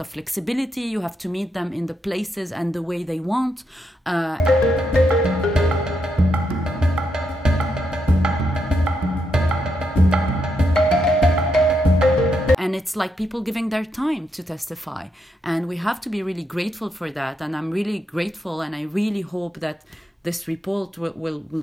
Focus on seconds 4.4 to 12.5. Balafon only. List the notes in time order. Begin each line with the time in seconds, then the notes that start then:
4.48 C5
4.62 A#4
4.96 C5
5.11 A#4
5.44 G#4
5.59 G#4
10.76 D#5
10.92 F5
11.04 D#5 F5
11.23 F5
11.55 D#5
12.02 C5
12.18 A#4
12.49 C5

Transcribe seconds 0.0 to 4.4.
of flexibility. You have to meet them in the places and the way they want. Uh,